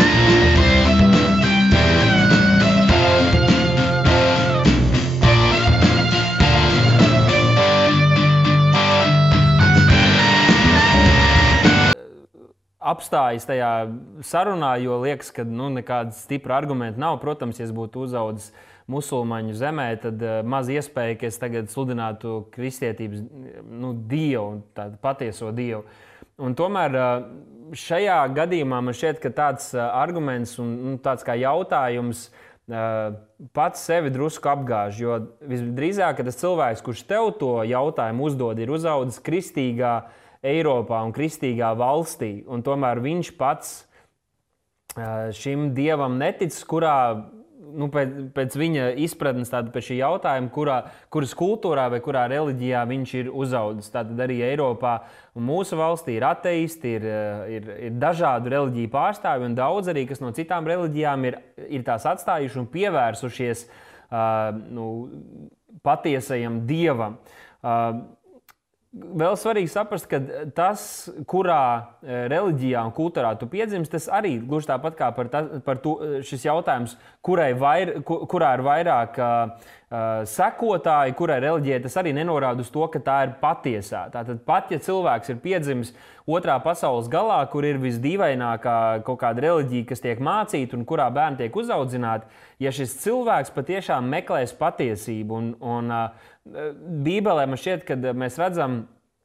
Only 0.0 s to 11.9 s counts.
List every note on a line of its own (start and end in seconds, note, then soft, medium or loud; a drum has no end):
0.00 0.25 A#2 medium
0.00 0.26 D3 medium
0.00 0.56 D3 medium
0.00 0.25 F3 medium
0.00 0.26 A#3 medium
0.00 0.57 A#3 medium
0.00 0.27 D4 loud
0.00 0.56 D4 medium
0.00 0.25 F4 medium
0.00 0.53 A#5 loud
0.14 0.38 A#1 medium
0.26 0.54 A#2 medium
0.26 0.54 D3 medium
0.26 0.54 F3 medium
0.26 0.54 A#3 loud
0.26 0.55 D4 medium
0.26 0.56 F4 medium
0.26 snare medium
0.42 floor tom medium
0.55 0.81 C2 medium
0.55 0.83 C3 medium
0.55 0.84 E3 medium
0.55 0.83 G3 medium
0.55 0.83 C4 medium
0.55 0.87 C5 medium
0.55 kick medium
0.55 open hi-hat medium
0.84 1.11 C3 medium
0.84 1.12 E3 medium
0.84 1.11 G3 medium
0.84 1.46 E5 medium
0.84 open hi-hat medium
0.99 1.25 G2 medium
0.99 kick medium
1.13 1.40 C3 medium
1.13 1.41 E3 medium
1.13 1.40 G3 medium
1.13 snare loud
1.13 open hi-hat medium
1.42 1.69 C3 medium
1.42 1.70 E3 medium
1.42 1.70 G3 medium
1.42 2.03 G5 medium
1.42 open hi-hat soft
1.71 1.97 E2 medium
1.71 2.00 C3 medium
1.71 2.00 E3 medium
1.71 2.01 G3 medium
1.71 2.01 C4 medium
1.71 kick loud
1.71 open hi-hat medium
2.01 2.76 A1 medium
2.01 2.29 C3 medium
2.01 2.29 E3 medium
2.01 2.29 G3 medium
2.01 2.14 G5 medium
2.01 open hi-hat soft
2.14 2.63 F#5 medium
2.14 snare soft
2.30 2.57 C3 medium
2.30 2.57 E3 medium
2.30 2.58 G3 medium
2.30 snare loud
2.30 open hi-hat medium
2.60 2.87 C3 medium
2.60 2.87 E3 medium
2.60 2.87 G3 medium
2.60 2.90 E5 medium
2.60 open hi-hat medium
2.89 3.27 F2 loud
2.89 3.17 F2 medium
2.89 3.17 C3 medium
2.89 3.18 F3 medium
2.89 4.62 F5 medium
2.89 kick loud
2.89 open hi-hat medium
3.18 3.46 F2 medium
3.18 3.46 C3 medium
3.18 open hi-hat soft
3.33 3.95 F3 medium
3.33 kick medium
3.47 3.75 F2 medium
3.47 3.75 C3 medium
3.47 snare loud
3.47 open hi-hat medium
3.77 4.04 F2 medium
3.77 4.04 C3 medium
3.77 open hi-hat soft
4.05 4.33 F2 medium
4.05 4.34 C3 medium
4.05 4.56 F3 medium
4.05 4.34 F3 medium
4.05 kick loud
4.05 open hi-hat medium
4.36 4.62 F2 medium
4.36 4.62 C3 medium
4.36 snare soft
4.36 open hi-hat soft
4.65 4.90 B1 medium
4.65 4.92 F2 medium
4.65 4.92 C3 medium
4.65 snare loud
4.65 open hi-hat medium
4.94 5.21 F2 medium
4.94 5.21 C3 medium
4.94 open hi-hat medium
5.22 5.48 A#1 medium
5.22 5.51 A#2 medium
5.22 5.50 D3 medium
5.22 5.51 F3 medium
5.22 5.51 A#3 medium
5.22 5.51 D5 medium
5.22 kick medium
5.22 open hi-hat medium
5.52 5.79 A#2 medium
5.52 5.79 D3 medium
5.52 5.79 F3 medium
5.52 6.40 F5 loud
5.52 open hi-hat medium
5.67 5.92 F2 medium
5.67 kick medium
5.81 6.08 A#2 medium
5.81 6.09 D3 medium
5.81 6.09 F3 medium
5.81 snare loud
5.81 open hi-hat medium
6.11 6.38 A#2 medium
6.11 6.38 D3 medium
6.11 6.38 F3 medium
6.11 open hi-hat medium
6.40 6.65 D2 medium
6.40 6.68 A#2 medium
6.40 6.68 D3 medium
6.40 6.68 F3 loud
6.40 6.69 A#3 medium
6.40 6.99 F5 loud
6.40 kick loud
6.40 open hi-hat medium
6.70 7.45 G1 medium
6.70 6.96 A#2 medium
6.70 6.96 D3 medium
6.70 6.96 F3 medium
6.70 snare soft
6.70 open hi-hat medium
6.86 snare soft
6.99 7.25 A#2 medium
6.99 7.25 D3 medium
6.99 7.25 F3 medium
6.99 7.26 E5 medium
6.99 snare loud
6.99 open hi-hat medium
7.28 7.55 A#2 medium
7.28 7.54 D3 medium
7.28 7.55 F3 medium
7.28 9.28 D5 medium
7.28 open hi-hat medium
7.57 7.85 G2 medium
7.57 7.85 D3 medium
7.57 7.85 G3 medium
7.87 8.13 G2 medium
7.87 8.13 D3 medium
8.16 8.42 G2 medium
8.16 8.42 D3 medium
8.45 8.71 G2 medium
8.45 8.71 D3 medium
8.75 9.02 G2 medium
8.75 9.02 D3 medium
8.75 9.02 G3 loud
9.01 9.30 G2 medium
9.01 9.30 D3 medium
9.01 9.60 E5 medium
9.32 9.59 G2 medium
9.32 9.59 D3 medium
9.32 kick medium
9.60 9.88 G2 medium
9.60 9.88 D3 medium
9.60 9.89 F#5 medium
9.60 mid tom medium
9.76 snare medium
9.89 10.15 G1 loud
9.89 10.47 G2 medium
9.89 10.48 D3 medium
9.89 10.36 G3 medium
9.89 10.36 A#3 medium
9.89 10.20 G5 loud
9.89 kick loud
9.89 crash loud
9.93 10.34 D4 medium
10.18 10.47 D3 medium
10.18 10.34 G3 medium
10.18 10.34 A#3 medium
10.18 10.32 D4 medium
10.18 10.75 A#5 medium
10.18 open hi-hat medium
10.34 10.48 G3 medium
10.34 10.50 A#3 medium
10.34 10.50 D4 medium
10.48 11.07 G2 medium
10.48 10.76 D3 medium
10.48 10.77 G3 medium
10.48 10.78 A#3 loud
10.48 10.79 D4 loud
10.48 snare loud
10.48 open hi-hat medium
10.64 10.76 E2 loud
10.77 10.92 D3 medium
10.77 10.92 G3 medium
10.77 10.92 A#3 medium
10.77 10.91 D4 medium
10.77 11.60 A#5 medium
10.77 open hi-hat medium
10.91 11.54 C#2 medium
10.91 11.06 G3 medium
10.91 11.07 A#3 medium
10.91 11.08 D4 medium
10.91 muted distorted electric guitar stroke medium
11.05 11.93 G2 medium
11.05 11.50 D3 medium
11.05 11.22 G3 medium
11.05 11.22 A#3 medium
11.05 11.20 D4 medium
11.05 kick loud
11.05 open hi-hat medium
11.21 11.50 G3 medium
11.21 11.51 A#3 medium
11.21 11.49 D4 medium
11.35 kick medium
11.35 open hi-hat medium
11.49 11.65 G3 medium
11.49 11.66 A#3 medium
11.49 11.67 D4 medium
11.49 muted distorted electric guitar stroke medium
11.64 11.90 G1 loud
11.64 11.93 G2 loud
11.64 11.93 D3 medium
11.64 11.93 G3 medium
11.64 11.93 A#3 loud
11.64 11.93 D4 loud
11.64 11.93 F#5 medium
11.64 snare loud
11.64 open hi-hat medium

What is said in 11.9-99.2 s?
apstājas tajā sarunā, jo liekas, ka nu, nekāda stipra argumenta nav. Protams, ja es būtu uzaugusi musulmaņu zemē, tad uh, maz iespēja, ka es tagad sludinātu kristietības nu, dievu, tādu patieso dievu. Un tomēr uh, šajā gadījumā man šķiet, ka tāds uh, arguments un nu, tāds kā jautājums uh, pats sevi drusku apgāž. Jo visdrīzāk tas cilvēks, kurš tev to jautājumu uzdod, ir uzaugusi kristīgā Eiropā un kristīgā valstī, un tomēr viņš pats šim dievam netic, kurā nu, pēc, pēc viņa izpratnes pēc šī jautājuma, kurā, kuras kultūrā vai kurā reliģijā viņš ir uzaugusi. Tātad arī Eiropā un mūsu valstī ir ateisti, ir, ir, ir dažādu reliģiju pārstāvji, un daudz arī, kas no citām reliģijām ir, ir tās atstājuši un pievērsušies uh, nu, patiesajam dievam. Uh, vēl svarīgi saprast, ka tas, kurā eh, reliģijā un kultūrā tu piedzimsti, tas arī gluži tāpat kā par, ta, par to, šis jautājums, kurai vair, kurā ir vairāk uh, sekotāji, kurai reliģijai, tas arī nenorāda uz to, ka tā ir patiesā. Tātad pat ja cilvēks ir piedzimis otrā pasaules galā, kur ir visdīvainākā kaut kāda reliģija, kas tiek mācīta un kurā bērni tiek uzaudzināti, ja šis cilvēks patiešām meklēs patiesību un, un uh, Bībelē man šķiet, ka mēs redzam,